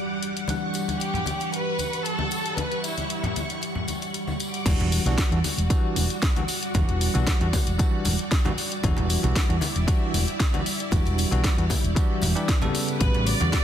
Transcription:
Already playing: E1 E3 G3 D4 F#5 D6
0.23 closed hi-hat
0.37 closed hi-hat
0.48 E3 G3 D4 F#5 C#6, closed hi-hat, tambourine, high conga
0.74 closed hi-hat, tambourine
0.88 closed hi-hat, tambourine, high conga
1.00 G4, closed hi-hat, tambourine
1.14 closed hi-hat, low conga
1.26 closed hi-hat, tambourine, high conga
1.40 closed hi-hat, tambourine
1.52 B4, closed hi-hat, tambourine
1.79 closed hi-hat, tambourine, high conga
1.93 closed hi-hat, tambourine
2.05 A4, closed hi-hat, tambourine
2.19 high conga
2.31 closed hi-hat, tambourine
2.45 closed hi-hat, tambourine
2.57 B4, closed hi-hat, tambourine, high conga
2.72 closed hi-hat
2.84 E4, closed hi-hat, tambourine
2.98 closed hi-hat, tambourine, high conga
3.10 closed hi-hat, tambourine
3.23 closed hi-hat, low conga
3.36 closed hi-hat, tambourine, high conga
3.49 closed hi-hat, tambourine
3.62 closed hi-hat, tambourine
3.75 low conga
3.88 closed hi-hat, tambourine, high conga
4.02 closed hi-hat, tambourine
4.14 closed hi-hat, tambourine
4.27 tambourine, high conga
4.40 F#5 D6, closed hi-hat, tambourine
4.54 closed hi-hat, tambourine
4.66 E1 E3 G3 D4 F#4 D5, kick, closed hi-hat, tambourine, crash, high conga
4.79 E1, closed hi-hat, low conga
4.92 open hi-hat, tambourine
5.05 B1 E3 G3 D4 F#4, closed hi-hat, tambourine, high conga
5.18 kick, snare, closed hi-hat, tambourine
5.31 E2 E3 G3 D4 F#4, closed hi-hat
5.44 open hi-hat, tambourine, high conga
5.57 E1, closed hi-hat, tambourine
5.70 E3 G3 D4 F#4, kick, closed hi-hat, tambourine
5.96 E1, open hi-hat, tambourine, high conga
6.10 closed hi-hat, tambourine
6.22 kick, snare, closed hi-hat, tambourine
6.36 E3 G3 D4 F#4, closed hi-hat, high conga
6.48 open hi-hat, tambourine
6.63 closed hi-hat, tambourine
6.74 E1 E3 G3 D4 F#4, kick, closed hi-hat, tambourine, high conga
6.89 E1, closed hi-hat
7.01 open hi-hat, tambourine
7.14 B1 E3 G3 D4 F#4, closed hi-hat, tambourine, high conga
7.26 kick, snare, closed hi-hat, tambourine
7.40 E2 E3 G3 D4 F#4, closed hi-hat
7.53 muted fingered electric bass stroke, kick, open hi-hat, tambourine, high conga
7.67 E1, closed hi-hat, tambourine
7.78 E3 G3 D4 F#4, kick, closed hi-hat, tambourine
8.05 E1, open hi-hat, tambourine, high conga, low conga
8.19 closed hi-hat, tambourine
8.31 kick, snare, closed hi-hat, tambourine
8.45 E3 G3 D4 F#4, closed hi-hat, high conga, low conga
8.58 open hi-hat, tambourine
8.71 closed hi-hat, tambourine
8.83 E1 E3 G3 D4 E4 F#4, kick, closed hi-hat, tambourine, high conga
8.97 E1, closed hi-hat, low conga
9.10 open hi-hat, tambourine
9.23 B1 E3 G3 D4 F#4, closed hi-hat, tambourine, high conga
9.36 kick, snare, closed hi-hat, tambourine
9.49 E2 E3 G3 D4 F#4, closed hi-hat
9.61 open hi-hat, tambourine, high conga
9.75 E1, closed hi-hat, tambourine
9.87 E3 G3 D4 F#4, kick, closed hi-hat, tambourine
10.14 E1, open hi-hat, tambourine, high conga
10.27 closed hi-hat, tambourine
10.40 kick, snare, closed hi-hat, tambourine
10.53 E3 G3 D4 F#4, closed hi-hat, high conga
10.66 open hi-hat, tambourine
10.79 closed hi-hat, tambourine
10.91 E1 E3 G3 D4 F#4, kick, closed hi-hat, tambourine, high conga
11.05 E1, closed hi-hat, tambourine
11.18 open hi-hat, tambourine
11.31 B1 E3 G3 D4 F#4, closed hi-hat, tambourine, high conga
11.44 kick, snare, closed hi-hat, tambourine
11.57 E2 E3 G3 D4 F#4, closed hi-hat
11.70 muted fingered electric bass stroke, kick, open hi-hat, tambourine, high conga
11.83 E1, closed hi-hat, tambourine
11.95 E3 G3 D4 F#4, kick, closed hi-hat, tambourine
12.22 E1, open hi-hat, tambourine, high conga, low conga
12.35 E3 G3 D4 G4, closed hi-hat, tambourine
12.49 kick, snare, closed hi-hat, tambourine
12.61 C#3 G3 B3 A4, closed hi-hat, high conga, low conga
12.75 B3 B4 F#5, open hi-hat, tambourine
12.88 closed hi-hat, tambourine
13.00 A1 C#3 G3 B3 F#4 B4, kick, closed hi-hat, tambourine, high conga
13.14 A1, closed hi-hat, low conga
13.26 D5, open hi-hat, tambourine
13.40 E2 C#3 G3 B3 F#4, closed hi-hat, tambourine, high conga
13.52 kick, snare, closed hi-hat, tambourine

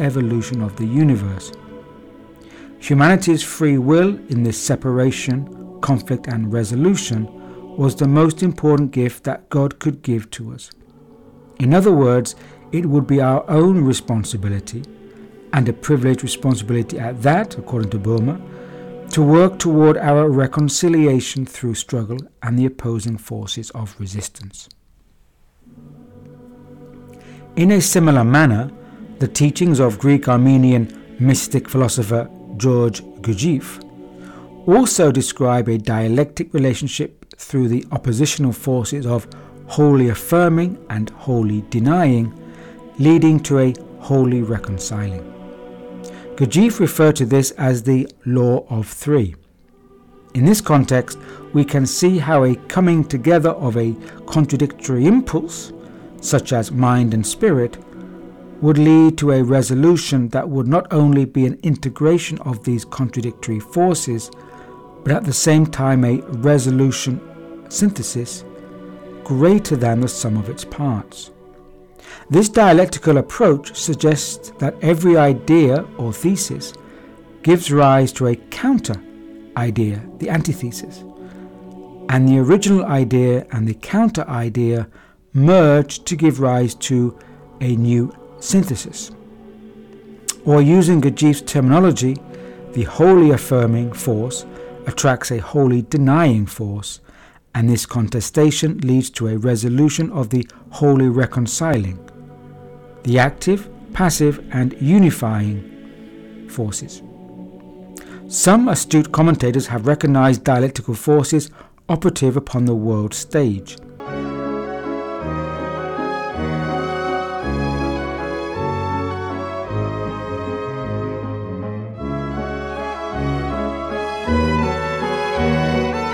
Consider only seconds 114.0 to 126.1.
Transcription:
Already playing: G#3 C#5 C#6
114.07 C#2 C#3 F#4 C#5 F#5
114.25 E4 E5
114.45 G#3 C#4 E4
114.65 F#4 F#5
114.84 G#3 C#4 E4 C#5 E5 C#6
115.21 D#2 D#3 F#3 D#4 C5 D#5 D#6
115.59 F#3 C4 D#4 G#4
115.78 F#4 F#5
115.96 F#3 C4 D#4 G#4 G#5
116.32 D#2 D#3 F#3 F#4 C5 F#5 D#6
116.68 F#3 C4 D#4 G#4
117.06 F#3 C4 D#4 F#4
117.42 C#2 C#3 E3 E4 G#4 C#5 G#5 C#6
117.80 E3 C#4 E4
117.99 F#4 F#5
118.18 E3 C#4 E4 G#4 B4 C#5 G#5 C#6
118.54 F#1 F#2 F#3 A4 C#5 A5 C#6
118.92 F#3 A3 C#4
119.10 F#4 F#5
119.30 F#3 A3 C#4 E4 C#5 E5
119.66 G#1 G#2 G#3 D#4 G#4 C5 D#5 C6
120.05 D#3 G#3 C4
120.26 F#2
120.46 G#2 G#3 C4
120.65 C3
120.83 G#1 G#2
121.02 C3
121.21 G#2 G#3 C4
121.41 F#2
121.61 G#2 G#3 C4
121.80 A2
121.98 C#2 G#3 E4 G#4 E5 C#6
122.36 G#3 C#4 F#4 C#5 F#5
122.75 G#3 C#4 G#4 E5 G#5
122.94 E4 E5
123.13 C#2 F#4 D#5 F#5
123.50 G#3 C#4 E4 C#5 E5
123.90 G#3 C#4 G#4 E5 G#5
124.26 D#2 F#3 B4 B5
124.62 F#3 B3 A4 C#5 A5
125.01 F#3 B3 G#4 G#5
125.38 D#2 F#4 F#5
125.72 F#3 B3 B4
125.93 A4 A5

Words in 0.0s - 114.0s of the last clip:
evolution of the universe. Humanity's free will in this separation, conflict, and resolution was the most important gift that God could give to us. In other words, it would be our own responsibility and a privileged responsibility at that, according to Boehme, to work toward our reconciliation through struggle and the opposing forces of resistance. In a similar manner, the teachings of Greek Armenian mystic philosopher George Gurdjieff also describe a dialectic relationship through the oppositional forces of holy affirming and holy denying, leading to a holy reconciling. Gurdjieff referred to this as the law of three. In this context, we can see how a coming together of a contradictory impulse, such as mind and spirit, would lead to a resolution that would not only be an integration of these contradictory forces, but at the same time a resolution synthesis greater than the sum of its parts. This dialectical approach suggests that every idea or thesis gives rise to a counter idea, the antithesis, and the original idea and the counter idea merge to give rise to a new synthesis. Or using Gurdjieff's terminology, the holy affirming force attracts a holy denying force, and this contestation leads to a resolution of the holy reconciling, the active, passive, and unifying forces. Some astute commentators have recognized dialectical forces operative upon the world stage.